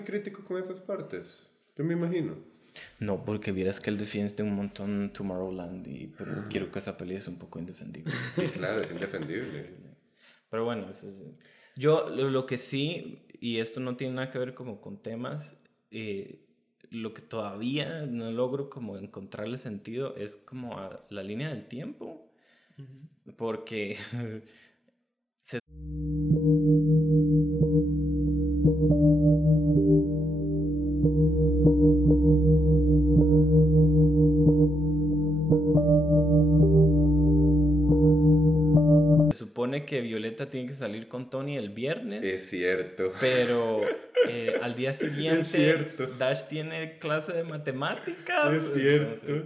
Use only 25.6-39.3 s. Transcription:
X:1
M:4/4
L:1/16
Q:"Swing 16ths" 1/4=70
K:Cm
V:1 name="Tine electric piano"
z3 [E,DB]6 [E,DB] z4 [E,DB] [E,Dd]- | [E,Dd]3 [E,DG] z4 z [E,DB]3 [E,DB] z [E,DB]2- | [E,DB]3 [E,DB]6 [E,DB] z4 [E,DB] [E,Dd]- | [E,Dd]3 [E,DG] z4 z [E,DB]3 z [E,Dd]2 [E,Dd] |]
V:2 name="Ambient pad" clef=bass
[C,,E,DB]16- | [C,,E,DB]16- | [C,,E,DB]16- | [C,,E,DB]16 |]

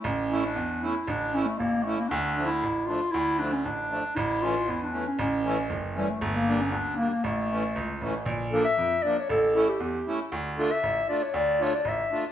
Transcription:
X:1
M:2/4
L:1/16
Q:1/4=117
K:none
V:1 name="Clarinet"
^C3 D3 E2 | D2 ^C A, _B,2 A, B, | D3 E3 F2 | E2 D ^C D4 |
E2 F2 E D2 ^C | ^C4 z2 G, A,- | A, _B,2 ^C D2 B, B, | A,6 z2 |
z2 A e3 d ^c | A2 A G G3 z | z2 A e3 d ^c | d2 ^c d e3 z |]
V:2 name="Accordion"
z2 [A,^CE] z3 [A,CE] z | z2 [A,^CE] z3 [A,CE] z | z2 [F,A,D] z3 [F,A,D] z | z2 [F,A,D] z3 [F,A,D] z |
z2 [E,A,^C] z3 [E,A,C] z | z2 [E,A,^C] z3 [E,A,C] z | z2 [G,_B,D] z3 [G,B,D] z | z2 [E,A,^C] z3 [E,A,C] z |
z2 [F,_B,D] z3 [F,B,D] z | z2 [A,^CE] z3 [A,CE] z | z2 [A,DF] z3 [A,DF] z | z2 [A,DF] z3 [A,DF] z |]
V:3 name="Grand piano" clef=bass
A,,,4 E,,4 | A,,,4 A,,,4 | D,,4 A,,,4 | D,,4 A,,,4 |
A,,,4 E,,4 | A,,,4 ^F,,,4 | G,,,4 D,,4 | A,,,4 ^C,,2 A,,,2 |
_B,,,4 F,,2 z2 | A,,,4 E,,2 z2 | D,,4 A,,,2 z2 | D,,4 A,,,2 z2 |]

